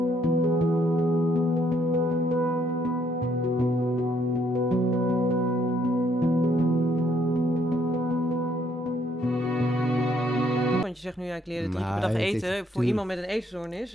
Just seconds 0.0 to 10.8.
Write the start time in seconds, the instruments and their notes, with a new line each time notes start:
Already playing: handpan B3
0.23 handpan E3 B3
0.44 handpan G#4
0.61 handpan E3 B3
0.98 handpan G#4
1.36 handpan B3
1.56 handpan B4
1.72 handpan B3
1.94 handpan B4
2.11 handpan B3
2.31 handpan B4
2.85 handpan B3
3.22 handpan B2 B3
3.44 handpan F#4
3.59 handpan B2 B3
3.98 handpan F#4
4.35 handpan B3
4.55 handpan B4
4.71 handpan F#3 B3
4.93 handpan B4
5.10 handpan B3
5.31 handpan B4
5.85 handpan B3
6.22 handpan E3 B3
6.44 handpan G#4
6.59 handpan E3 B3
6.98 handpan G#4
7.36 handpan B3
7.56 handpan B4
7.72 handpan B3
7.94 handpan B4
8.11 handpan B3
8.31 handpan B4
8.86 handpan B3
9.22 handpan B2 B3, string section D3 B3 F#4
9.44 handpan F#4
9.60 handpan B2 B3
9.98 handpan F#4
10.36 handpan B3
10.57 handpan B4
10.73 handpan F#3 B3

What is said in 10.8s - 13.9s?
Want je zegt nu, ja, ik leerde drie keer per dag eten. Voor iemand met een eetstoornis.